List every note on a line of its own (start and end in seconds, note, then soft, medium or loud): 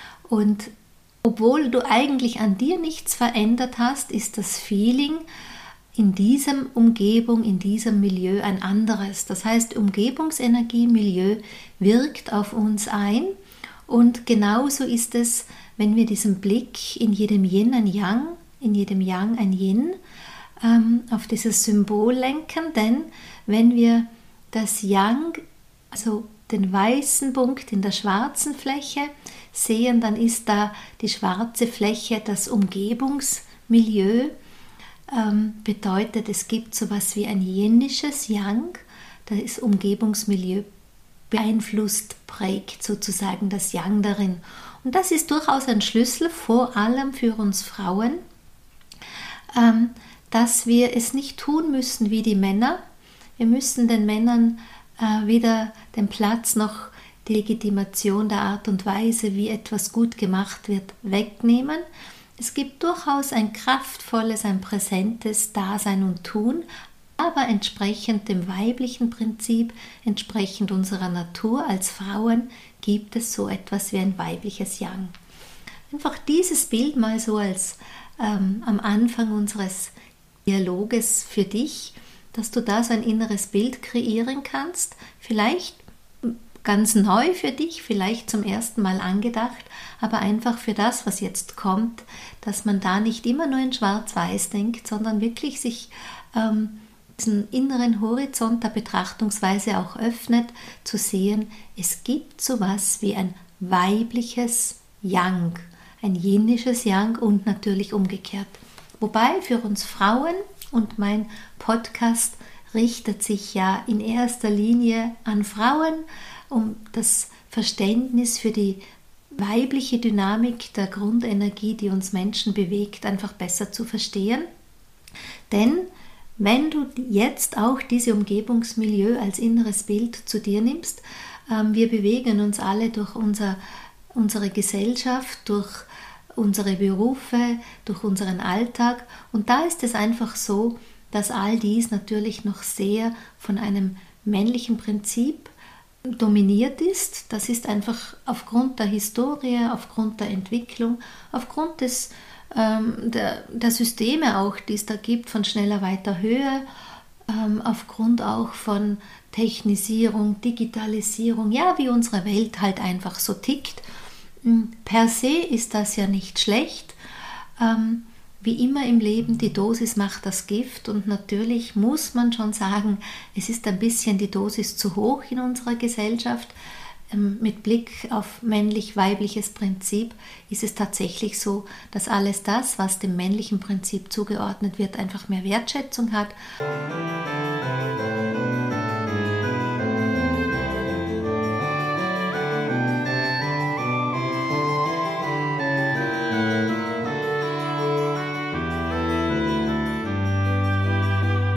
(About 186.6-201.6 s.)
186.60 186.86 D3 soft
186.60 186.92 D3 medium
186.60 186.73 C4 soft
186.60 186.89 D4 medium
186.60 186.90 F4 medium
186.71 186.91 A3 soft
186.89 187.22 E3 medium
186.89 187.26 E3 medium
186.89 188.31 E4 medium
186.89 187.26 G4 medium
187.07 187.27 E4 soft
187.25 187.58 D3 medium
187.25 187.62 D3 medium
187.25 187.45 C4 soft
187.25 187.64 A4 medium
187.44 187.63 A4 soft
187.62 187.94 C3 medium
187.62 187.98 C3 medium
187.62 187.81 C4 soft
187.62 187.98 B4 medium
187.80 187.99 A4 soft
187.98 188.30 A2 medium
187.98 188.34 A2 medium
187.98 188.17 C4 soft
187.98 188.33 C5 medium
188.16 188.34 A3 soft
188.34 188.67 B2 medium
188.34 188.72 B2 medium
188.34 189.08 D4 medium
188.34 188.70 B4 medium
188.52 188.71 E4 soft
188.70 189.03 A2 medium
188.70 189.07 A2 medium
188.70 188.90 D4 soft
188.70 189.06 A4 medium
188.88 189.08 G#4 soft
189.07 189.39 G#2 medium
189.07 189.45 G#2 medium
189.07 189.26 D4 soft
189.07 189.80 E4 medium
189.07 189.42 G#4 medium
189.25 189.44 G#4 soft
189.42 189.75 B2 medium
189.42 189.81 B2 medium
189.42 189.62 D4 soft
189.42 189.78 B4 medium
189.60 189.79 G#3 soft
189.78 190.12 A2 medium
189.78 190.15 A2 medium
189.78 190.50 C4 medium
189.78 190.94 C5 loud
189.97 190.16 E4 soft
190.15 190.48 E2 medium
190.15 190.51 E2 medium
190.15 190.34 C4 soft
190.33 190.52 A4 soft
190.51 190.84 C2 medium
190.51 190.87 C2 medium
190.51 190.71 C4 soft
190.51 191.22 E4 medium
190.70 190.89 A4 medium
190.88 191.20 F2 medium
190.88 191.24 F2 medium
190.88 191.07 C4 soft
191.07 191.25 A3 soft
191.23 191.62 A2 medium
191.23 191.57 A2 medium
191.23 191.61 D4 medium
191.23 192.34 D5 loud
191.43 191.62 F#4 soft
191.60 191.98 D3 medium
191.60 191.94 D3 medium
191.60 191.80 C4 soft
191.60 191.96 F#4 medium
191.79 191.98 A4 medium
191.96 192.32 F#3 medium
191.96 192.29 F#3 medium
191.96 192.16 C4 medium
191.96 192.70 E4 medium
192.15 192.34 A4 medium
192.33 192.71 D3 medium
192.33 192.66 D3 medium
192.33 192.52 C4 medium
192.33 192.68 F#5 loud
192.51 192.69 A3 soft
192.68 193.05 B2 medium
192.68 193.02 B2 medium
192.68 193.40 D4 medium
192.68 193.04 G5 loud
192.87 193.06 G4 medium
193.05 193.38 C3 medium
193.05 193.41 C3 medium
193.05 193.24 D4 medium
193.05 193.43 A5 loud
193.24 193.43 G4 medium
193.41 193.77 D3 medium
193.41 193.74 D3 medium
193.41 194.15 D4 medium
193.41 193.60 D4 medium
193.41 193.79 B5 loud
193.60 193.78 G4 medium
193.77 194.10 B2 medium
193.77 194.13 B2 medium
193.77 193.97 D4 medium
193.77 194.15 D6 loud
194.13 194.52 C3 medium
194.13 194.47 C3 medium
194.13 194.51 E4 medium
194.13 195.22 C6 loud
194.32 194.51 G4 medium
194.50 194.82 D3 medium
194.50 194.88 D3 medium
194.50 194.87 D4 medium
194.50 194.69 E4 medium
194.68 194.87 G4 medium
194.85 195.19 E3 medium
194.85 195.22 E3 medium
194.85 195.24 E4 medium
194.85 195.05 E4 medium
195.04 195.23 G4 medium
195.22 195.55 D3 medium
195.22 195.60 D3 medium
195.22 195.41 E4 medium
195.22 195.60 G4 medium
195.22 195.58 B5 loud
195.58 195.94 C#3 medium
195.58 195.91 C#3 medium
195.58 197.04 E4 medium
195.58 195.95 A5 loud
195.77 195.96 G4 medium
195.95 196.28 A#2 medium
195.95 196.33 A#2 medium
195.95 196.14 E4 medium
195.95 196.34 G5 loud
196.13 196.32 A#4 medium
196.32 196.64 A2 medium
196.32 196.68 A2 medium
196.32 196.51 E4 soft
196.32 196.68 F#5 loud
196.50 196.69 A#4 medium
196.68 197.01 A#2 medium
196.68 197.04 A#2 medium
196.68 196.87 E4 soft
196.68 197.07 E5 medium
196.85 197.04 A#3 soft
197.04 198.49 D3 medium
197.04 198.55 D3 medium
197.04 197.77 F#4 medium
197.04 197.44 A4 loud
197.22 197.42 A4 medium
197.41 198.18 E4 medium
197.41 197.61 F#4 soft
197.60 197.79 D5 medium
197.78 197.98 F#4 medium
197.78 198.15 A4 medium
197.97 198.17 D5 soft
198.15 198.35 F#4 soft
198.15 198.55 F#4 medium
198.15 198.53 F#4 medium
198.34 198.53 D4 soft
198.52 199.24 E2 medium
198.52 199.30 E2 medium
198.52 200.05 E4 medium
198.52 198.93 G4 medium
198.71 198.91 G4 soft
198.90 199.10 B3 soft
198.90 199.28 A4 medium
199.09 199.28 B4 medium
199.28 200.01 D2 medium
199.28 200.05 D2 medium
199.28 199.66 B4 medium
199.48 199.68 F#4 soft
199.66 199.87 D4 soft
199.66 200.05 A4 medium
199.86 200.05 D5 soft
200.05 201.56 G2 medium
200.05 200.74 D4 medium
200.05 201.56 G4 medium
200.25 200.46 D4 soft
200.44 200.65 B3 soft
200.64 200.84 G4 soft
200.83 201.04 B3 soft
200.83 201.24 E4 medium
201.03 201.23 G4 soft
201.22 201.42 B3 soft
201.22 201.56 B3 medium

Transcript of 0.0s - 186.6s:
und obwohl du eigentlich an dir nichts verändert hast, ist das Feeling, in diesem Umgebung, in diesem Milieu ein anderes. Das heißt, Umgebungsenergie, Milieu wirkt auf uns ein und genauso ist es, wenn wir diesen Blick in jedem Yin ein Yang, in jedem Yang ein Yin ähm, auf dieses Symbol lenken, denn wenn wir das Yang, also den weißen Punkt in der schwarzen Fläche sehen, dann ist da die schwarze Fläche das Umgebungsmilieu ähm, bedeutet, es gibt so etwas wie ein jenisches Yang, das Umgebungsmilieu beeinflusst, prägt sozusagen das Yang darin. Und das ist durchaus ein Schlüssel, vor allem für uns Frauen, ähm, dass wir es nicht tun müssen wie die Männer. Wir müssen den Männern äh, weder den Platz noch Legitimation der Art und Weise, wie etwas gut gemacht wird, wegnehmen, es gibt durchaus ein kraftvolles, ein präsentes Dasein und Tun, aber entsprechend dem weiblichen Prinzip, entsprechend unserer Natur als Frauen, gibt es so etwas wie ein weibliches Yang. Einfach dieses Bild mal so als ähm, am Anfang unseres Dialoges für dich, dass du da so ein inneres Bild kreieren kannst, vielleicht ganz neu für dich, vielleicht zum ersten Mal angedacht, aber einfach für das, was jetzt kommt, dass man da nicht immer nur in Schwarz-Weiß denkt, sondern wirklich sich ähm, diesen inneren Horizont der Betrachtungsweise auch öffnet, zu sehen, es gibt sowas wie ein weibliches Yang, ein jenisches Yang und natürlich umgekehrt. Wobei für uns Frauen und mein Podcast richtet sich ja in erster Linie an Frauen, um das Verständnis für die weibliche Dynamik der Grundenergie, die uns Menschen bewegt, einfach besser zu verstehen. Denn wenn du jetzt auch diese Umgebungsmilieu als inneres Bild zu dir nimmst, ähm, wir bewegen uns alle durch unser, unsere Gesellschaft, durch unsere Berufe, durch unseren Alltag und da ist es einfach so, dass all dies natürlich noch sehr von einem männlichen Prinzip dominiert ist. Das ist einfach aufgrund der Historie, aufgrund der Entwicklung, aufgrund des, ähm, der, der Systeme auch, die es da gibt, von schneller, weiter Höhe, ähm, aufgrund auch von Technisierung, Digitalisierung, ja, wie unsere Welt halt einfach so tickt. Hm, per se ist das ja nicht schlecht. Ähm, wie immer im Leben, die Dosis macht das Gift und natürlich muss man schon sagen, es ist ein bisschen die Dosis zu hoch in unserer Gesellschaft. Ähm, mit Blick auf männlich-weibliches Prinzip ist es tatsächlich so, dass alles das, was dem männlichen Prinzip zugeordnet wird, einfach mehr Wertschätzung hat,